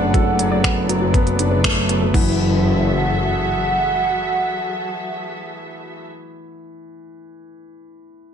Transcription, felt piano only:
Already playing: F#3 A3 B3 D4
0.14 A4
0.39 F#3
0.64 B3
0.89 F#3
1.14 B3
1.39 D4
1.64 A3
1.89 B3
2.14 E3

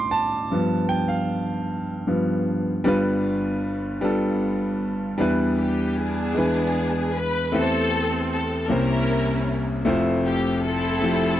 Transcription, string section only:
5.59 G4
5.98 B3 D4 G#4
7.15 B4
7.54 C4 A4
8.33 A4
8.71 C#4 E4 A#4
10.26 G4
10.65 C4 E4 A4

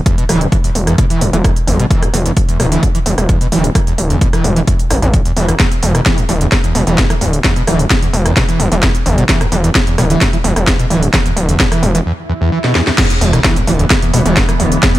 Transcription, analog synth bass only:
0.29 D1
0.75 E1
1.21 E1
1.33 E1
1.67 G1
2.14 E1
2.60 D1
3.06 E1
3.18 E1
3.52 D1
3.98 D1
4.44 E1
4.91 A1
5.02 A1
5.37 E1
5.83 E1
6.29 D1
6.75 E1
6.87 E1
7.21 D1
7.67 D1
8.13 E1
8.60 E1
8.72 E1
9.06 G1
9.52 E1
9.98 D1
10.44 E1
10.56 E1
10.90 D1
11.37 D1
11.83 E1
13.21 E1
13.67 D1
14.14 E1
14.26 E1
14.60 D1

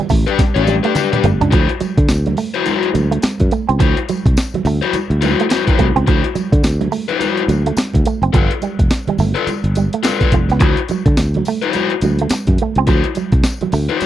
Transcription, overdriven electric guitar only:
0.27 D4 G4 B4
0.55 D4 G4 D5
0.83 D4 G4 B4
0.95 D4 G4 B4
1.12 D4 G4 B4
1.51 E4 F#4 C5
2.54 E4 F#4 C5
2.65 E4 F#4 C5
3.79 E4 F#4 C5
4.81 E4 F#4 C5
5.21 E4 F#4 C5
5.49 E4 F#4 C5
5.67 E4 F#4 C5
6.07 E4 F#4 C5
7.08 E4 F#4 C5
7.19 E4 F#4 C5
8.33 F4 A4 B4
9.34 F4 A4 B4
10.03 F4 A4 B4
10.20 F4 A4 B4
10.60 E4 F#4 C5
11.62 E4 F#4 C5
11.73 E4 F#4 C5
12.87 E4 F#4 C5
13.89 E4 F#4 C5

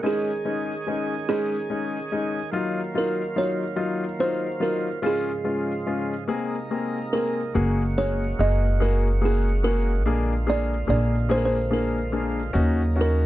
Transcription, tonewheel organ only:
0.02 D#3 G#3 C#4 G#4
2.51 F#3 A#3 F4
5.03 G#2 C#3 F3 G#3
6.30 C3 A#3 D#4
7.55 C#3 F#4
10.06 D3 A#3 F4
12.55 C#3 F#3 D#4

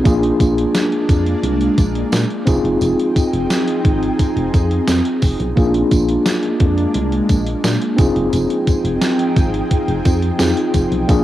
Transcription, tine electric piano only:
0.04 A#3 D4 F4 G#4
2.46 C4 D#4 F4 G#4
5.56 A#3 D4 F4 G#4
7.96 C4 D#4 F4 G#4
10.39 C4 D#4 F4 G#4
11.07 A#3 D4 F4 G#4

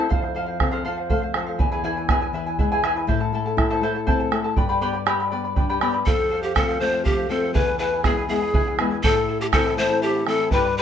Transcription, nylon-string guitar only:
0.11 F2
0.36 F3
0.62 C4
0.87 F3
1.10 A3
1.35 F3
1.59 E2
1.83 E3
2.08 B3
2.33 E3
2.59 G#3
2.83 E3
3.07 A2
3.33 A3
3.57 E4
3.81 A3
4.07 C4
4.31 A3
4.57 G2
4.81 B3
5.07 G4
5.32 B3
5.57 D4
5.82 B3
6.06 F2
6.55 F3 A3 C4
6.81 F3 A3 C4
7.29 F3 A3 C4
7.55 E2
8.04 E3 G#3 B3
8.29 E3 G#3 B3
8.79 E3 G#3 B3
9.04 A2
9.53 E3 A3 C4
9.79 E3 A3 C4
10.27 E3 A3 C4
10.52 G2

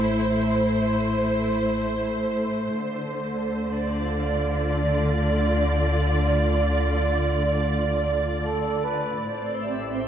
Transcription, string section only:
Already playing: A2 A3 E4 C5
2.74 D3
3.71 D5
3.91 F4
9.21 A2

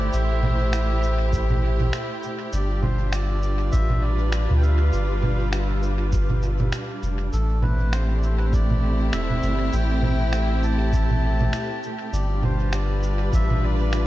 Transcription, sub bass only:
0.13 A1
2.53 G1
3.73 A1
4.50 D2
4.93 G1
7.02 F1
7.33 A1
9.13 E1
9.43 G1
9.73 A1
12.13 G1
13.33 A1

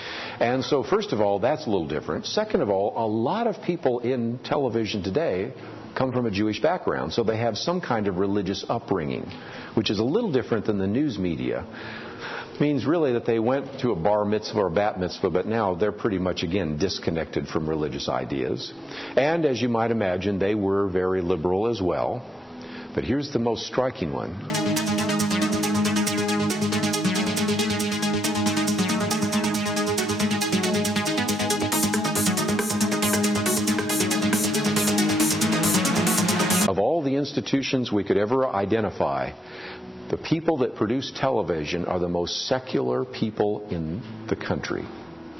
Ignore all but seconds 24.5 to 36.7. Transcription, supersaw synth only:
24.55 G#4
24.66 G#3
24.76 D#4
24.87 G#3
24.98 G#3
25.09 D#4
25.20 G#3
25.31 G#3
25.42 D#4
25.52 G#3
25.63 G#4
25.74 G#3
25.85 G#3
25.96 D#4
26.07 G#3
26.18 G#3
26.29 G#4
26.39 G#3
26.50 F#4
26.61 G#3
26.72 G#3
26.83 G#3
26.94 G#4
27.05 G#3
27.15 G#4
27.26 G#3
27.37 G#3
27.48 G#3
27.59 G#4
27.70 G#3
27.81 G#3
27.92 G#3
28.02 G#4
28.13 G#3
28.24 D#4
28.35 G#3
28.46 G#3
28.57 D#4
28.68 G#3
28.78 G#3
28.89 D#4
29.00 G#3
29.11 G#4
29.22 G#3
29.33 G#3
29.44 D#4
29.55 G#3
29.65 G#3
29.76 G#4
29.87 G#3
29.98 F#4
30.09 G#3
30.20 G#3
30.31 G#3
30.42 G#4
30.52 G#3
30.63 F#4
30.74 G#3
30.85 G#3
30.96 G#3
31.07 D#4
31.18 G#3
31.29 G#3
31.39 G#3
31.50 G#4
31.61 G#3
31.72 D#4
31.83 G#3
31.94 G#3
32.05 D#4
32.15 G#3
32.26 G#3
32.37 D#4
32.48 G#3
32.59 G#4
32.70 G#3
32.81 G#3
32.92 D#4
33.02 G#3
33.13 G#3
33.24 G#4
33.35 G#3
33.46 F#4
33.57 G#3
33.68 G#3
33.78 G#3
33.89 G#4
34.00 G#3
34.11 G#4
34.22 G#3
34.33 G#3
34.44 G#3
34.55 G#4
34.65 G#3
34.76 G#3
34.87 G#3
34.98 F#4
35.09 G#3
35.20 D#4
35.31 G#3
35.42 G#3
35.52 D#4
35.63 G#3
35.74 G#3
35.85 C#4
35.96 G#3
36.07 F#4
36.18 G#3
36.28 G#3
36.39 D#4
36.50 G#3
36.61 G#3

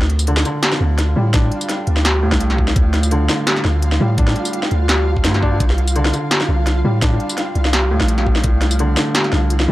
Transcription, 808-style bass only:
Already playing: D2
0.81 D2
1.16 A2
1.87 D2
2.23 D#2
2.32 C2
2.76 D2
3.65 D2
4.00 A2
4.72 D2
5.25 G2
5.60 C2
6.49 C2
6.84 A2
7.56 C2
7.91 D2
8.01 A#1
8.44 C2
9.33 C2
9.68 A2

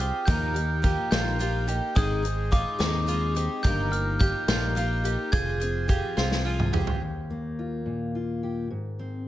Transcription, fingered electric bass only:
Already playing: C2
0.27 D#2
1.12 A#1
1.96 G#1
2.80 D#2
3.64 G1
4.48 A#1
5.33 F1
6.17 C2

